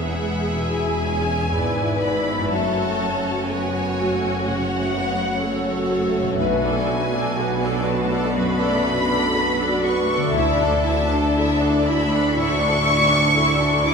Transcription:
Already playing: E1 E2 G#3 E4 G#4 E5
0.03 B3 F#5
0.19 G#3
0.53 B2 E4 G#4 G#5
0.87 G#3
1.04 C#4
1.21 E4
1.53 G#1 G#2 B3 E4 G#4 B4 D5
1.84 E4
2.02 E4 B5
2.16 G#3
2.32 F#2
2.37 A3
2.41 C#4
2.46 F#2 F#4
2.50 F#1 F#2 A3 F#4 A4 C#5 A5
2.84 A3
3.00 C#4
3.17 C#4
3.48 B3 F#4 A4 C#5 G#5
3.81 F#4
3.97 A3
4.13 A3
4.45 C#3 C#4 C#5 F#5
4.79 A3
4.94 B3
5.11 C#4
5.41 A3 F#4 A4 C#5
5.75 F#4
6.07 A3
6.22 B2
6.26 A3
6.31 D4
6.36 B1 B2 F#4 B4
6.40 B1 B3 F#4 G#5
6.64 D4 A4 D5
6.72 A3
6.88 B3 F#4 B4
7.06 D4
7.12 D4 A4 D5
7.37 B3 F#4 A4 B4
7.61 D4 A4 D5
7.71 F#4
7.84 B3 F#4 B4 A5
8.03 A3
8.09 D4 A4 D5
8.33 F#2 B3 F#4 B4 B5
8.58 D4 A4 D5
8.68 A3
8.83 B3 F#4 B4
9.01 D4
9.07 D4 A4 D5
9.33 B3 F#4 A4 B4
9.58 D4 A4 D5
9.69 F#4
9.83 B3 F#4 B4 C#6
10.01 A3
10.08 D4 A4 D5
10.17 D3
10.21 A3 D4
10.30 D2 E4 A5
10.34 D2 D5 E5
10.58 D4 A4 D5
10.67 A3
10.84 E4 D5 E5
11.03 D4
11.08 D4 A4 D5
11.35 E4 A4 D5 E5
11.60 D4 A4 D5
11.69 E4
11.85 E4 D5 E5 B5
12.05 A3
12.11 D4 A4 D5
12.35 A2 E4 D5 E5 C#6
12.59 D4 A4 D5
12.69 A3
12.84 E4 D5 E5
13.02 D4
13.09 D4 A4 D5
13.35 E4 A4 D5 E5
13.59 D4 A4 D5
13.70 E4
13.84 E4 D5 E5 D6

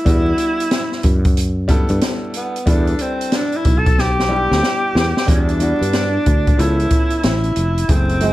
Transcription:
Already playing: E4
0.05 E2 G3 B3 D4 E4 F#4, kick, closed hi-hat
0.38 closed hi-hat
0.60 closed hi-hat
0.71 snare, closed hi-hat
0.92 snare
1.03 F#2, kick, closed hi-hat
1.25 kick, closed hi-hat
1.37 closed hi-hat
1.68 G3 B3 D4 E4 A4, kick, closed hi-hat
1.89 G2, closed hi-hat
2.01 snare, closed hi-hat
2.34 B3, closed hi-hat
2.56 closed hi-hat
2.66 E2 G3 D4 E4 A4 B4, kick, closed hi-hat
2.87 closed hi-hat
2.99 C4, closed hi-hat
3.21 closed hi-hat
3.32 D4, snare, closed hi-hat
3.52 closed hi-hat
3.56 E4
3.65 B1, kick, closed hi-hat
3.78 A4
3.86 kick, closed hi-hat
3.98 G4, snare
4.19 snare
4.29 G3 B3 D4 E4 G4
4.51 D2, snare
4.63 snare
4.95 E2, snare
5.17 snare
5.26 E2 G3 B3 D4 E4 F#4, kick, closed hi-hat
5.49 closed hi-hat
5.59 G3 B3 D4 E4 F#4, closed hi-hat
5.81 G2, closed hi-hat
5.93 snare, closed hi-hat
6.26 D2, kick, closed hi-hat
6.47 kick, closed hi-hat
6.57 C#2 F3 B3 C#4 E4 A4, closed hi-hat
6.80 closed hi-hat
6.90 kick, closed hi-hat
7.10 closed hi-hat
7.23 A1 E4, snare, closed hi-hat
7.43 closed hi-hat
7.56 F1, closed hi-hat
7.78 closed hi-hat
7.88 F#1 F#3 A3 C4 E4 G#4, kick, closed hi-hat
8.09 closed hi-hat
8.20 E3 F#3 G#3 C4 E4 F#4, closed hi-hat

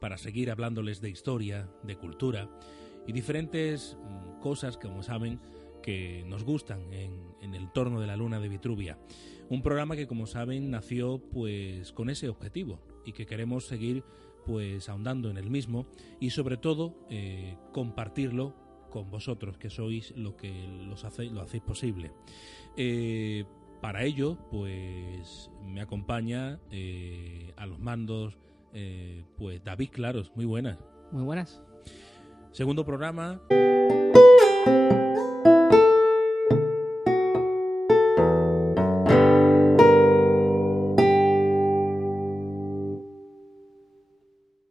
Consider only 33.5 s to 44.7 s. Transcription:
Already playing: D3 B3 G4
33.90 D4
34.14 C3 B4
34.42 G4
34.66 C4
34.90 G3
35.19 B4
35.45 E4
35.70 D2 A4
36.50 D3
37.06 F#4
37.35 D2
37.90 A4
38.17 E2
38.77 F#2
39.06 G2 D3
39.10 G3 B3
39.79 A#4
40.98 G4

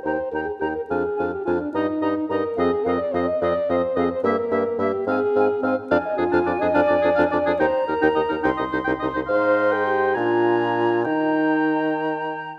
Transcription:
0.03 D#2 D#4 C5 G5 A#5
0.32 D#2 D#4 A#4 G5 A#5
0.45 G#4
0.59 D#2 D#4 G4 G5 A#5
0.75 A#4
0.89 F2 D4 G#4 F5 G#5
1.17 F2 D4 F5 G#5
1.31 G4
1.45 F2 D4 F4 F5 G#5
1.60 D4
1.73 G2 D#4 D#5 A#5
2.01 G2 D#4 D#5 A#5
2.29 G2 D#4 A#4 D#5 A#5
2.56 F2 C4 G#4 D#5 F5
2.84 F2 C4 A#4 F5
2.88 D#5
2.98 D5
3.12 F2 C4 C5 D#5 F5
3.27 D#5
3.41 F2 C4 D5 D#5 F5
3.69 F2 C4 C5 D#5 F5
3.96 F2 C4 G#4 D#5 F5
4.10 C5
4.23 G2 A#3 A#4 E5
4.31 A4
4.37 A#4
4.51 G2 A#3 E5
4.79 G2 A#3 G4 E5
5.06 G#2 C4 G#4 F5 G#5
5.35 G#2 C4 F5 G#5
5.62 G#2 C4 C5 F5 G#5
5.91 F2 D4 D5 F5 G#5
6.06 D#5
6.18 F2 D4 F4 G#4
6.31 F2 D4 F5
6.46 F2 D4 D5
6.60 F2 D4 G#4 D#5
6.74 F2 D4 D5 F5
6.87 F2 D4 D5
7.02 F2 D4 G#4
7.15 F2 D4 F5
7.31 F2 D4 D5
7.46 F2 D4 G#4
7.59 D#2 D#4 C5 G5 A#5
7.87 D#2 D#4 A#4
8.01 D#2 D#4 G5
8.15 D#2 D#4 D#5
8.29 D#2 D#4 A#4
8.43 C2 D#4 G5 C6
8.57 C2 D#4 D#5
8.72 C2 D#4 C5
8.84 C2 D#4 G5
8.99 C2 D#4 D#5
9.13 C2 D#4 C5
9.27 G#2 D#4 C5 F5 C6
9.72 G#4 G5
9.87 G4
10.15 A#2 D4 F4 G#5 A#5
11.05 D#3 D#4 G5 A#5

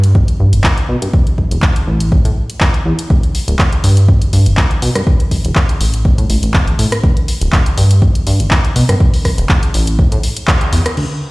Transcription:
Already playing: G2
0.04 closed hi-hat
0.15 kick
0.28 closed hi-hat
0.40 G2
0.53 G1, closed hi-hat
0.64 kick, clap
0.78 closed hi-hat
0.89 B2
1.02 G2, closed hi-hat
1.14 kick
1.27 closed hi-hat
1.38 kick
1.51 E1, closed hi-hat
1.62 kick, clap
1.76 closed hi-hat
1.87 A1
2.00 closed hi-hat
2.12 kick
2.25 A2, closed hi-hat
2.50 closed hi-hat
2.60 kick, clap
2.74 closed hi-hat
2.86 E2
2.99 closed hi-hat
3.10 D2, kick
3.23 closed hi-hat
3.35 open hi-hat
3.48 D1, closed hi-hat
3.59 kick, clap
3.73 closed hi-hat
3.84 G2, open hi-hat
3.97 closed hi-hat
4.08 kick
4.22 closed hi-hat
4.33 G2, open hi-hat
4.46 G1, closed hi-hat
4.57 kick, clap
4.71 closed hi-hat
4.82 B2, open hi-hat
4.95 G2, cross-stick, closed hi-hat
5.07 kick
5.20 closed hi-hat
5.31 kick, open hi-hat
5.45 E1, closed hi-hat
5.55 kick, clap
5.69 closed hi-hat
5.81 A1, open hi-hat
5.94 closed hi-hat
6.05 kick
6.18 A2, closed hi-hat
6.30 A1, open hi-hat
6.43 A1, closed hi-hat
6.54 kick, clap
6.67 A1, closed hi-hat
6.79 A2, open hi-hat
6.92 cross-stick, closed hi-hat
7.04 D2, kick
7.17 closed hi-hat
7.28 open hi-hat
7.41 D1, closed hi-hat
7.52 kick, clap
7.66 closed hi-hat
7.78 G2, open hi-hat
7.91 closed hi-hat
8.02 kick
8.15 closed hi-hat
8.27 G2, open hi-hat
8.40 G1, closed hi-hat
8.51 kick, clap
8.65 closed hi-hat
8.76 B2, open hi-hat
8.89 G2, cross-stick, closed hi-hat
9.00 kick
9.14 open hi-hat
9.25 kick, cross-stick, open hi-hat
9.38 E1, closed hi-hat
9.49 kick, clap
9.63 closed hi-hat
9.74 A1, open hi-hat
9.87 closed hi-hat
9.99 kick
10.12 A2, closed hi-hat
10.23 open hi-hat
10.37 closed hi-hat
10.47 kick, clap
10.61 closed hi-hat
10.73 E2, open hi-hat
10.86 cross-stick, closed hi-hat
10.97 D2, crash

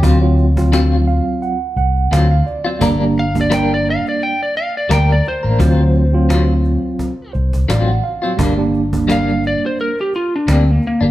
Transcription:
0.02 D2 D3 F#3 C4 F4, cajon bass
0.21 F#3 C4 F4
0.38 cajon slap
0.56 F#3 C4 F4, cajon bass
0.72 D3 F#3 C4 F4, cajon slap
1.07 F5, cajon slap
1.42 F#5, cajon slap
1.76 C2 F#5, cajon slap
1.96 cajon slap
2.11 D2 D3 F#3 C4 F4 F5, cajon slap
2.31 F5, cajon slap
2.46 D5, cajon slap
2.65 F#3 C4 F4, cajon slap
2.80 G1 G3 A#3 D4 A#4, cajon bass
3.00 G3 A#3 D4, cajon slap
3.17 F5, cajon slap
3.34 G3 A#3 D4, cajon bass
3.41 D5
3.50 G3 A#3 D4 A#4 G5, cajon slap
3.74 D5
3.86 cajon slap
3.90 F5
4.06 D5, cajon slap
4.21 G5, cajon slap
4.43 D5
4.55 F5, cajon slap
4.77 D5
4.89 D2 G3 A#3 D4 A#4 G5, cajon slap
5.10 D5, cajon slap
5.25 C5, cajon slap
5.43 A1 A#3 D4 A#4
5.59 D2 D3 F#3 C4 F4, cajon bass
5.78 F#3 C4 F4
5.95 cajon slap
6.12 F#3 C4 F4
6.29 D3 F#3 C4 F4, cajon slap
6.64 cajon slap
6.99 cajon bass, cajon slap
7.33 C2 C5, cajon slap
7.53 cajon bass
7.68 A1 D3 F#3 C4 F4 D5, cajon slap
7.88 F#5, cajon slap
8.04 F5
8.22 F#3 C4 F4, cajon slap
8.37 G1 G2 G3 A#3 D4, cajon bass
8.57 G3 A#3 D4, cajon slap
8.74 cajon slap
8.92 G3 A#3 D4, cajon bass
9.08 G2 G3 A#3 D4, cajon slap
9.12 F5
9.28 cajon slap
9.43 D5, cajon slap
9.66 C5
9.78 A#4, cajon slap
9.97 G4, cajon slap
10.13 F4, cajon slap
10.36 D4
10.47 D2 G2 G3 A#3 D4, cajon slap
10.51 C4
10.67 cajon slap
10.71 A#3
10.82 cajon slap
10.87 A#3
11.01 G1 G3 A#3 D4, cajon slap

